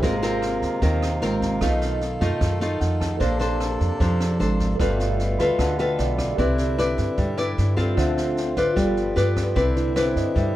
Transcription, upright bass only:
0.03 G#1
0.62 D#2
0.82 D#2
1.22 G#1
1.61 B1
2.21 F#2
2.41 F#2
2.81 F2
3.21 A#1
3.80 F2
4.00 F2
4.40 G#1
4.80 G1
5.39 D2
5.59 D2
5.99 B1
6.38 C2
6.98 G2
7.18 G2
7.58 G2
7.97 D2
8.57 A1
8.77 G1
9.17 G2
9.56 C2
10.16 G2
10.36 G2

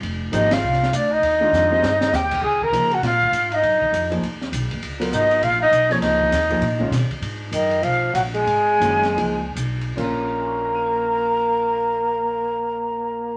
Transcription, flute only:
0.35 D#5
0.53 F5
0.96 D5
1.13 D#5
2.15 G5
2.45 G#5
2.65 A#5
2.95 F#5
3.06 F5
3.55 D#5
5.15 D#5
5.44 F5
5.62 D#5
5.92 C#5
6.03 D#5
7.54 D#5
7.84 F5
8.16 F#5
8.35 G#5
10.00 A#5

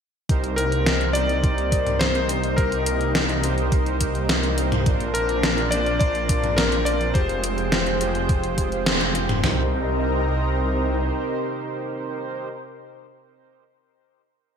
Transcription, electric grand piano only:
0.56 A#4
1.13 D5
1.99 C5
2.56 A#4
5.14 A#4
5.71 D5
5.99 D5
6.57 A#4
6.85 D5
7.14 C5

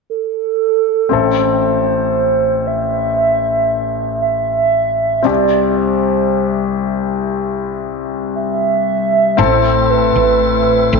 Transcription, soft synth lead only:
0.10 A4
1.13 C5
2.67 E5
4.22 E5
5.26 D5
5.70 D5
5.76 C5
8.36 E5
9.39 C5
9.90 B4
10.94 A4

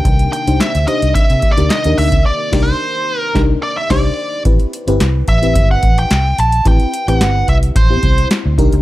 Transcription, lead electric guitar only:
Already playing: G5
0.33 G5
0.61 E5
0.88 D#5
1.15 E5
1.52 D5
1.71 D#5
1.98 E5
2.26 D5
2.63 C5
3.20 A#4
3.63 D5
3.77 E5
3.91 D5
5.29 E5
5.71 F#5
5.99 G5
6.40 A5
6.68 G5
7.09 F#5
7.49 E5
7.76 C5

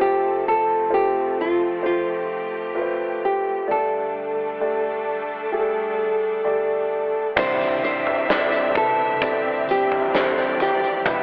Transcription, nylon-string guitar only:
0.01 G4
0.48 A4
0.94 G4
1.41 F4
1.86 F4
3.25 G4
3.71 A4
7.39 C5
7.85 C5
8.77 A4
9.71 G4
10.62 G4

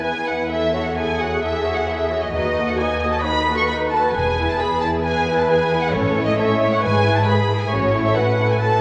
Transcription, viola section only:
Already playing: B4
0.52 A4
0.99 G#4
2.35 F#4
2.80 D#5
3.25 B4
4.59 G#4
5.04 B4
5.95 A4
6.40 C#5
6.84 B4
7.28 G#4
7.72 C#5
8.16 B4
8.60 A4

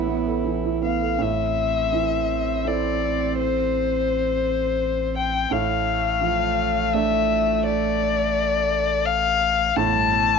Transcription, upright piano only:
Already playing: A2 E3 B3 E4 A4 B4
0.08 B3
0.26 A4
0.44 E3
0.64 E4
0.82 B3
1.01 A4
1.19 A2
1.92 E3
2.65 C4 E4 A4
5.51 A2
6.21 F3
6.94 A3 D4 A4
9.76 A2

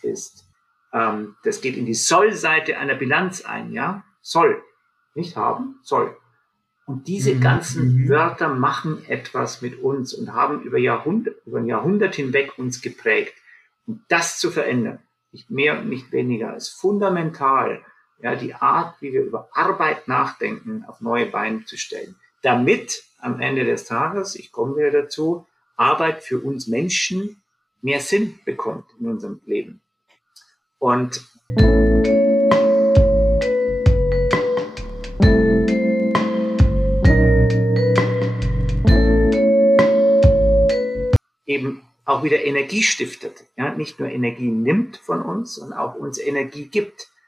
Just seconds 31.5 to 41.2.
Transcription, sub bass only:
31.59 A1
32.97 G#1
33.67 F#1
33.86 F#1
34.78 D1
35.23 F1
36.60 G1
37.05 B1
38.41 F#1
38.87 A1
40.24 G#1
40.95 F#1

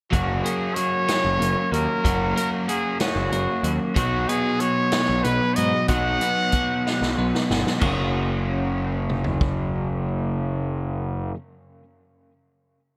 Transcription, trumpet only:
0.12 F#4
0.43 G#4
0.75 C#5
1.72 A#4
2.36 A#4
2.69 G#4
3.01 F#4
3.97 F#4
4.29 G#4
4.61 C#5
5.24 B4
5.56 D#5
5.89 F#5

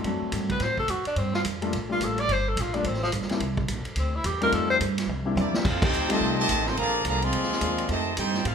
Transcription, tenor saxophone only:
0.51 B4
0.63 C5
0.79 A4
0.90 F#4
1.07 D4
1.17 C4
1.35 F4
1.92 F4
2.04 A4
2.20 D5
2.32 C5
2.48 A4
2.61 F4
2.74 D4
2.86 C4
3.03 F3
3.99 C4
4.15 E4
4.25 G4
4.43 A#4
4.53 A4
4.70 C5

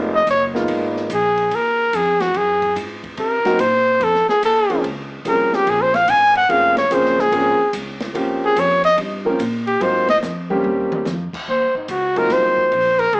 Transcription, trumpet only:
0.15 D#5
0.31 C#5
1.14 G#4
1.55 A#4
1.96 G#4
2.21 F#4
2.37 G#4
3.19 A#4
3.60 C5
4.04 A4
4.29 G#4
4.45 A4
5.29 A#4
5.55 G4
5.69 G#4
5.82 C5
5.96 F5
6.10 G#5
6.37 F#5
6.50 F5
6.78 C#5
6.94 C5
7.21 G#4
8.45 G#4
8.60 C#5
8.85 D#5
9.67 G4
9.82 C5
10.10 D#5
11.49 C5
11.77 D#4
11.91 F#4
12.18 A#4
12.33 C5
13.00 A#4
13.15 G#4

